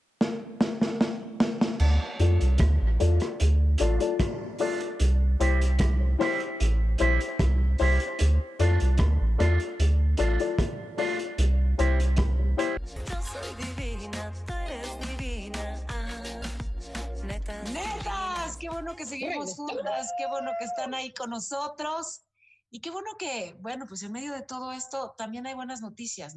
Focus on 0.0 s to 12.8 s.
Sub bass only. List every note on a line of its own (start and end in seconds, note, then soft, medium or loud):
1.80 1.99 D2 loud
2.19 2.38 F2 medium
2.41 2.58 C2 medium
2.60 2.79 D2 loud
2.81 2.98 A1 medium
3.01 3.19 E2 loud
3.41 3.76 D2 loud
3.80 3.99 A1 medium
5.00 5.36 C2 medium
5.40 6.16 C2 medium
6.61 6.96 A1 loud
7.01 7.19 A#1 medium
7.40 7.75 C2 medium
7.81 7.99 C2 medium
8.21 8.39 D2 loud
8.59 8.78 F2 medium
8.81 8.98 C2 medium
8.99 9.18 D2 medium
9.21 9.37 A1 medium
9.40 9.58 E2 medium
9.79 10.15 D2 loud
10.19 10.38 A1 medium
11.38 11.74 C2 medium
11.79 12.55 C2 medium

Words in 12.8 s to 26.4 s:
yo soy divina, tú eres divina. Ah, neta. Netas, qué bueno que seguimos juntas, qué bueno que están ahí con nosotros. Y qué bueno que, bueno, pues en medio de todo esto también hay buenas noticias,